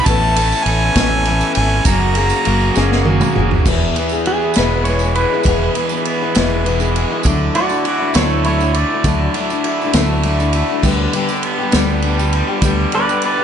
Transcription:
0.05 A1 A2 E3 A3 B3 C#4 A4 B4 A5, kick, ride, tambourine
0.10 C#4 A4
0.36 A3 C#4 A4, ride
0.41 B3
0.52 tambourine
0.64 A1 E3 A3 G#5, ride
0.69 B3 C#4 A4
0.96 A1 A2 E3 A3 B3 C#4 A4, kick, snare, ride, tambourine
1.25 E3 A3 B3, ride
1.30 C#4 A4
1.41 tambourine
1.54 G#1 A4 G#5, ride
1.58 A3 B3 C#4
1.85 F#1 F#2 C#3 F#3 A#3 F#4 G#4 A#4 A#5, kick, ride, tambourine
1.89 C#4 G#4
2.01 tambourine
2.15 F#3 F#4 G#4, ride
2.19 A#3 C#4
2.30 tambourine
2.45 F#1 F#3 A#3 C#4 F#4, ride, tambourine
2.49 G#4
2.61 tambourine
2.75 F#1 F#3 A#3 C#4 F#4 G#4, snare, tambourine
2.92 snare
3.05 F#3 A#3 C#4 G#4, high tom
3.09 F#4
3.20 mid tom, tambourine
3.35 F#1 F#3 A#3 C#4 F#4 G#4, mid tom
3.51 floor tom
3.64 E1 E2 B2 E3 B3 E4 G#4 B4, kick, crash, tambourine
3.95 E3 B3 E4, ride, tambourine
4.00 G#4
4.09 G#4, tambourine
4.14 E3 B3 E4
4.25 B3 G#4, ride
4.42 E3 B3 E4 G#4
4.54 E1 E2 B2 G#3 B4, snare, ride, tambourine
4.58 E3 B3 E4 G#4
4.70 tambourine
4.84 E3 C#5, ride
4.88 B3 E4 G#4
4.99 G#4, tambourine
5.04 E3 B3 E4
5.15 G#3 B4, ride
5.33 E3 B3 E4 G#4
5.43 E1 E2 B2, kick, ride, tambourine
5.48 E3 B3 E4 G#4
5.74 E3 B3 E4 G#4, ride, tambourine
5.89 B3 E4 G#4, tambourine
5.94 E3
6.05 B3, ride
6.21 E3 B3 E4 G#4
6.35 E1 E2 B2 E3 G#3 B3 E4 G#4, snare, ride, tambourine
6.50 tambourine
6.64 E3 B3 E4 G#4, ride
6.80 E3 B3 E4 G#4, tambourine
6.94 G#3, ride
7.11 E3 B3 E4 G#4
7.23 D2 D3 F#3 A3 D4 E4 F#4, kick, ride, tambourine
7.27 E4
7.55 D3 F#3 A3 D4 E4 F#4 D5, ride
7.68 A3 D4 E4, tambourine
7.84 E4 F#4 D5, ride
7.99 A3 D4 E4
8.14 D2 D3 F#3 A3 D4 E4 C#5, snare, ride, tambourine
8.30 tambourine
8.44 D3 F#3 A3 D4 E4 C#5, ride
8.59 A3 D4 E4, tambourine
8.74 A3 D5, ride
8.90 A3 D4 E4
9.04 D2 D3 F#3 A3 D4 E4, kick, ride, tambourine
9.34 D3 F#3 A3, ride, tambourine
9.39 D4 E4
9.50 A3 D4 E4, tambourine
9.64 E4, ride
9.81 D4 E4, tambourine
9.86 A3
9.93 D2 D3 F#3 A3 D4, snare, ride, tambourine
9.98 E4
10.23 D3 F#3 A3 D4 E4, ride
10.38 A3 D4 E4, tambourine
10.53 A3, ride
10.69 A3 D4 E4
10.82 D2 D3 G3 B3 D4 G4 B4, kick, crash, tambourine
11.13 D3 G3 B3 G4, ride, tambourine
11.29 G3 B3 G4, tambourine
11.43 B3, ride
11.58 G3 B3 G4
11.71 D2 D3 G3 B3 G4, snare, ride, tambourine
11.90 tambourine
12.02 D3 G3 B3, ride
12.07 G4
12.18 G3 B3 G4, tambourine
12.33 G3, ride
12.48 G3 B3 G4
12.62 D2 D3 G3 B3 G4, kick, ride, tambourine
12.92 D3 G3 B3 G4 B4 D5, ride, tambourine
13.09 G3 B3 G4, tambourine
13.22 B3 B4, ride
13.26 D5
13.37 G3 B3 G4

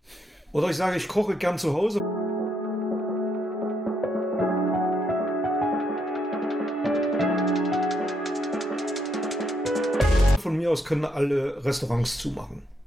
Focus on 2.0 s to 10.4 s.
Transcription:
Already playing: F#3 A3 E4 F#4 G#4 E5
2.03 closed hi-hat
2.11 closed hi-hat, ride
2.21 closed hi-hat
2.29 closed hi-hat, ride, cabasa
2.39 snare
2.46 closed hi-hat, ride, cabasa
2.64 closed hi-hat, ride, cabasa
2.74 ride, cabasa
2.82 closed hi-hat, ride
2.91 snare, cabasa
2.99 closed hi-hat, ride, cabasa
3.09 snare
3.17 closed hi-hat, open hi-hat
3.26 cabasa
3.34 closed hi-hat, ride, cabasa
3.44 closed hi-hat
3.52 closed hi-hat, ride
3.61 snare, closed hi-hat, cabasa
3.69 closed hi-hat, ride, cabasa
3.86 snare, closed hi-hat, ride, cabasa
4.04 C#5, closed hi-hat, ride, cabasa
4.14 snare, cabasa
4.22 closed hi-hat, ride
4.32 snare, cabasa
4.39 F#3 D4 E4 G#4 E5, closed hi-hat, ride, cabasa
4.49 snare
4.57 closed hi-hat, ride
4.67 cabasa
4.74 F#5, closed hi-hat, ride, cabasa
4.84 closed hi-hat
4.92 closed hi-hat, ride
5.02 closed hi-hat
5.09 E5, closed hi-hat, ride, cabasa
5.20 snare
5.27 closed hi-hat, ride, cabasa
5.44 F#5, closed hi-hat, ride, cabasa
5.55 ride, cabasa
5.61 G#5, closed hi-hat, ride
5.72 snare, cabasa
5.80 closed hi-hat, ride, cabasa
5.89 snare
5.98 closed hi-hat, open hi-hat
6.07 cabasa
6.15 closed hi-hat, ride, cabasa
6.25 closed hi-hat
6.32 snare, closed hi-hat, ride
6.42 snare, closed hi-hat, cabasa
6.50 closed hi-hat, ride, cabasa
6.60 snare
6.68 closed hi-hat, ride, cabasa
6.84 D5, snare, closed hi-hat, ride, cabasa
6.94 snare, cabasa
7.03 closed hi-hat, ride
7.13 snare, cabasa
7.19 F#3 D4 E4 G#4 E5, closed hi-hat, ride, cabasa
7.29 snare
7.38 closed hi-hat, ride
7.48 cabasa
7.56 closed hi-hat, ride, cabasa
7.65 closed hi-hat
7.72 F#5, closed hi-hat, ride
7.83 closed hi-hat
7.91 closed hi-hat, ride, cabasa
8.00 snare
8.08 closed hi-hat, ride, cabasa
8.25 closed hi-hat, ride, cabasa
8.35 ride, cabasa
8.43 closed hi-hat, ride
8.53 snare, cabasa
8.60 closed hi-hat, ride, cabasa
8.70 snare
8.78 closed hi-hat, open hi-hat, cabasa
8.88 cabasa
8.96 closed hi-hat, ride, cabasa
9.05 closed hi-hat
9.13 snare, closed hi-hat, ride
9.23 snare, closed hi-hat, cabasa
9.31 closed hi-hat, ride, cabasa
9.40 snare, closed hi-hat
9.49 closed hi-hat, ride, cabasa
9.65 B4, closed hi-hat, ride, cabasa
9.75 snare, cabasa
9.84 closed hi-hat, ride
9.93 snare, cabasa
10.00 F#1 F#3 A3 E4 F#4 G#4 C#5 E5, kick, closed hi-hat, ride, downlifter, cabasa
10.11 snare
10.19 cross-stick, closed hi-hat, ride, cabasa
10.28 cabasa

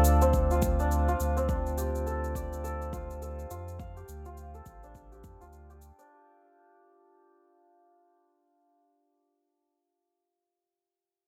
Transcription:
Already playing: D2 C4 D4 F4 A4 C5 D5
0.05 cabasa
0.22 C4, cabasa
0.34 kick, cabasa
0.51 F4, cabasa
0.62 kick, cabasa
0.80 D4, cabasa
0.91 cabasa
1.08 F4, cabasa
1.20 D2, cabasa
1.37 C4, cabasa
1.49 D4, kick, cabasa
1.66 cabasa
1.77 G4, cabasa
1.95 cabasa
2.06 A4, cabasa
2.24 cabasa
2.35 D5, kick, cabasa
2.53 cabasa
2.64 A4, cabasa
2.82 cabasa
2.93 F4, kick, cabasa
3.11 cabasa
3.22 A4, cabasa
3.39 cabasa
3.51 F2 F4, cabasa
3.68 cabasa
3.79 F5, kick, cabasa
3.97 G4, cabasa
4.08 D2, cabasa
4.26 F4, cabasa
4.37 cabasa
4.54 A4, cabasa
4.66 A1, kick, cabasa
4.83 D4, cabasa
4.95 kick, cabasa
5.12 G4, cabasa
5.24 F2, kick, cabasa
5.41 D2 F4, cabasa
5.53 cabasa
5.70 G4, cabasa
5.82 cabasa
5.99 D4, cabasa

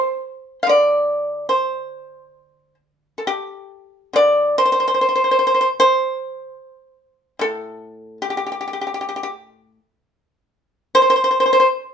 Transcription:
Already playing: C5
0.63 D3 F5
0.69 D5
1.49 C5
3.18 A4
3.27 G4
4.13 D3 D5
4.58 C5
4.65 C5
4.72 C5
4.80 C5
4.88 C5
4.94 C5
5.01 C5
5.09 C5
5.16 C5
5.24 C5
5.31 C5
5.39 C5
5.47 C5
5.55 C5
5.61 C5
5.80 C5
7.39 A2 A4
8.22 G4
8.30 G4
8.37 G4
8.46 G4
8.52 G4
8.61 G4
8.68 G4
8.73 G4
8.81 G4
8.87 G4
8.94 G4
9.01 G4
9.09 G4
9.16 G4
9.23 G4
10.95 C5
11.02 C5
11.10 C5
11.16 C5
11.24 C5
11.31 C5
11.40 C5
11.46 C5
11.53 C5
11.60 C5

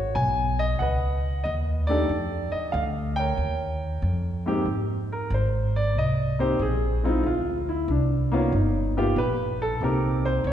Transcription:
Already playing: G#1 F#4 C#5
0.15 B1 G#5
0.59 D#5
0.79 C#2 B4 D#5 F#5
1.44 D#2 D#5
1.87 A3 D4 D#4 G4 A4 D5
2.09 F2
2.52 D#5, muted upright bass stroke
2.72 D2 F5
3.16 A#4 C#5 G5
3.37 D#2
4.02 F2
4.46 G#2 A#3 C4 D#4 G4
4.65 G#2
5.12 A#4
5.30 G#1 C5
5.76 D5
5.95 C2 D#5
6.39 A#3 C4 D#4 G4 C5
6.59 A#1 G#4
7.03 G#3 C4 D#4 E4 F4
7.23 D2 F4
7.69 E4
7.88 C2 D4
8.32 A#3 B3 C#4 D#4 F4
8.52 G1 D#4
8.97 A#3 B3 D#4 F4 G4
9.16 A#1 B4
9.62 A4
9.81 C2 A#3 C4 D#4 G4 A#4
10.25 C5
10.44 C#2 C#5

